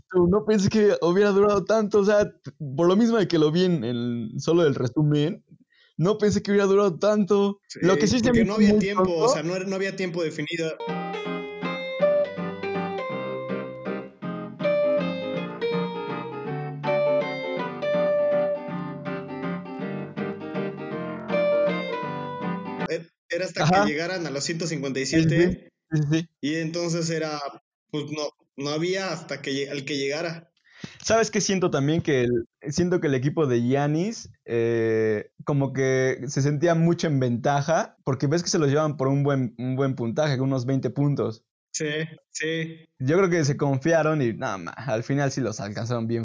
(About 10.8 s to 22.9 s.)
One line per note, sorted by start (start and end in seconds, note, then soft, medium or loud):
10.87 11.76 F2 medium
10.87 11.09 F3 soft
10.87 11.09 C4 medium
10.87 11.09 D#4 medium
10.87 11.13 G4 medium
10.87 11.09 G#4 medium
11.13 11.65 G#4 medium
11.24 11.36 F3 medium
11.24 11.36 C4 medium
11.24 11.36 D#4 medium
11.24 11.36 G#4 medium
11.61 11.73 F3 medium
11.61 11.73 C4 medium
11.61 11.73 D#4 medium
11.61 11.74 G#4 medium
11.61 12.01 C5 medium
11.99 12.89 G2 medium
11.99 12.20 D3 medium
11.99 12.20 F3 medium
11.99 12.21 B3 medium
11.99 12.21 D4 medium
11.99 12.21 G4 medium
11.99 12.24 D5 medium
12.24 12.62 B4 medium
12.37 12.48 D3 medium
12.37 12.48 F3 medium
12.37 12.48 B3 medium
12.37 12.48 D4 medium
12.37 12.48 G4 medium
12.63 12.96 G4 medium
12.74 12.85 D3 medium
12.74 12.85 F3 medium
12.74 12.85 B3 medium
12.74 12.85 D4 medium
12.74 12.86 G4 loud
12.98 14.05 C5 medium
13.09 13.99 C2 medium
13.09 13.32 C3 medium
13.09 13.32 G3 medium
13.09 13.32 A#3 medium
13.09 13.32 D#4 medium
13.09 13.33 G4 medium
13.49 13.60 C3 medium
13.49 13.60 G3 medium
13.49 13.60 A#3 medium
13.49 13.60 D#4 medium
13.49 13.60 G4 medium
13.85 13.96 C3 medium
13.85 13.96 G3 medium
13.85 13.97 A#3 medium
13.85 13.97 D#4 medium
13.85 13.97 G4 medium
14.22 14.52 F1 medium
14.22 14.44 F3 soft
14.22 14.44 C4 medium
14.22 14.44 D#4 medium
14.22 14.44 G#4 medium
14.59 14.91 G1 medium
14.59 14.71 F3 medium
14.59 14.71 C4 medium
14.59 14.71 D#4 medium
14.59 14.71 G#4 medium
14.64 14.96 D5 medium
14.83 14.96 C4 soft
14.83 14.97 D#4 medium
14.83 14.96 G#4 medium
14.96 15.28 G#1 medium
14.96 15.08 F3 medium
14.96 15.08 C4 medium
14.96 15.09 D#4 medium
14.96 15.09 G#4 medium
14.96 15.37 C5 medium
15.22 15.34 C4 soft
15.22 15.35 D#4 soft
15.22 15.34 G#4 medium
15.33 15.63 A#1 medium
15.33 15.55 D3 soft
15.33 15.55 F3 medium
15.33 15.55 A#3 soft
15.33 15.56 D4 medium
15.33 15.56 G#4 medium
15.33 15.42 G#4 medium
15.61 16.30 A#4 medium
15.70 16.02 A#1 medium
15.70 15.83 D3 medium
15.70 15.83 F3 medium
15.70 15.83 A#3 medium
15.70 15.83 D4 medium
15.70 15.83 G#4 medium
15.94 16.08 A#3 soft
15.94 16.08 D4 soft
15.94 16.08 G#4 soft
16.07 16.39 C2 medium
16.07 16.20 D3 medium
16.07 16.20 F3 medium
16.07 16.20 A#3 loud
16.07 16.20 D4 medium
16.07 16.20 G#4 medium
16.32 16.46 A#3 soft
16.32 16.45 D4 soft
16.32 16.45 G#4 medium
16.45 17.34 D2 medium
16.45 16.67 D3 soft
16.45 16.67 A3 medium
16.45 16.67 C4 medium
16.45 16.67 F#4 medium
16.45 16.68 A4 medium
16.83 16.94 D3 medium
16.83 16.94 A3 medium
16.83 16.94 C4 medium
16.83 16.94 F#4 medium
16.83 16.95 A4 medium
16.83 17.19 D5 medium
17.06 17.19 C4 soft
17.06 17.19 F#4 medium
17.06 17.19 A4 medium
17.20 17.31 D3 medium
17.20 17.31 A3 medium
17.20 17.31 C4 medium
17.20 17.32 F#4 medium
17.20 17.32 A4 medium
17.20 17.59 C5 medium
17.43 17.57 C4 soft
17.43 17.57 F#4 soft
17.43 17.56 A4 medium
17.56 18.46 G1 medium
17.56 17.78 D3 medium
17.56 17.78 F3 medium
17.56 17.78 B3 medium
17.56 17.79 D4 medium
17.56 17.79 G4 medium
17.56 17.65 B4 medium
17.82 18.52 D5 medium
17.93 18.05 D3 medium
17.93 18.05 F3 medium
17.93 18.05 B3 medium
17.93 18.05 D4 medium
17.93 18.05 G4 medium
18.18 18.30 B3 soft
18.18 18.31 D4 soft
18.18 18.31 G4 medium
18.31 18.43 D3 medium
18.31 18.43 F3 medium
18.31 18.43 B3 medium
18.31 18.43 D4 medium
18.31 18.43 G4 medium
18.54 18.69 B3 soft
18.54 18.69 D4 soft
18.54 18.68 G4 medium
18.68 19.57 G1 medium
18.68 18.90 C3 medium
18.68 18.90 F3 medium
18.68 18.90 C4 medium
18.68 18.91 D4 medium
18.68 18.91 G4 medium
19.05 19.17 C3 medium
19.05 19.17 F3 medium
19.05 19.17 C4 medium
19.05 19.17 D4 medium
19.05 19.17 G4 medium
19.28 19.42 C4 soft
19.28 19.42 D4 soft
19.28 19.42 G4 medium
19.42 19.54 C3 medium
19.42 19.54 F3 medium
19.42 19.54 C4 medium
19.42 19.54 D4 medium
19.42 19.54 G4 medium
19.65 19.80 C4 soft
19.65 19.80 D4 soft
19.65 19.79 G4 medium
19.79 20.09 G1 medium
19.79 20.02 D3 medium
19.79 20.02 G3 medium
19.79 20.02 A#3 medium
19.79 20.02 D#4 medium
19.79 20.02 G4 medium
20.16 20.48 G#1 medium
20.16 20.28 D3 medium
20.16 20.29 G3 medium
20.16 20.29 A#3 medium
20.16 20.29 D#4 medium
20.16 20.29 G4 medium
20.40 20.54 A#3 soft
20.40 20.54 D#4 medium
20.40 20.54 G4 medium
20.54 20.86 G1 medium
20.54 20.66 D3 medium
20.54 20.66 G3 medium
20.54 20.66 A#3 medium
20.54 20.66 D#4 medium
20.54 20.66 G4 loud
20.77 20.90 A#3 soft
20.77 20.90 D#4 medium
20.77 20.91 G4 medium
20.91 21.80 F1 medium
20.91 21.13 F3 medium
20.91 21.13 A#3 medium
20.91 21.13 D#4 medium
20.91 21.13 F4 medium
20.91 21.13 A#4 medium
21.28 21.40 F3 medium
21.28 21.40 A#3 medium
21.28 21.40 D#4 loud
21.28 21.41 F4 loud
21.28 21.41 A#4 loud
21.32 21.69 D5 medium
21.52 21.65 D#4 soft
21.52 21.65 F4 medium
21.52 21.65 A#4 medium
21.66 21.77 F3 medium
21.66 21.78 A#3 medium
21.66 21.78 D#4 medium
21.66 21.78 F4 loud
21.66 21.78 A#4 loud
21.66 21.92 C5 loud
21.88 22.03 D#4 soft
21.88 22.03 F4 medium
21.88 22.02 A#4 medium
21.92 22.79 B4 medium
22.02 22.33 G1 medium
22.02 22.25 D3 medium
22.02 22.25 F3 soft
22.02 22.25 B3 medium
22.02 22.25 D4 medium
22.02 22.25 G4 medium
22.40 22.72 G#1 medium
22.40 22.52 D3 medium
22.40 22.53 F3 medium
22.40 22.53 B3 medium
22.40 22.53 D4 medium
22.40 22.53 G4 medium
22.65 22.79 B3 soft
22.65 22.78 D4 medium
22.65 22.78 G4 medium
22.77 22.86 B1 medium
22.77 22.86 D3 medium
22.77 22.86 F3 medium
22.77 22.86 B3 medium
22.77 22.86 D4 medium
22.77 22.86 G4 medium
22.77 22.86 B4 medium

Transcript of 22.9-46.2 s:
e- Era hasta Ajá. que llegaran a los 157 Sí, sí, y entonces era, pues no, no había hasta que al que llegara. ¿Sabes qué siento también? Que el, siento que el equipo de Yanis eh, como que se sentía mucho en ventaja, porque ves que se los llevan por un buen, un buen puntaje, unos 20 puntos. Sí, sí, Yo creo que se confiaron y nada más, al final sí los alcanzaron bien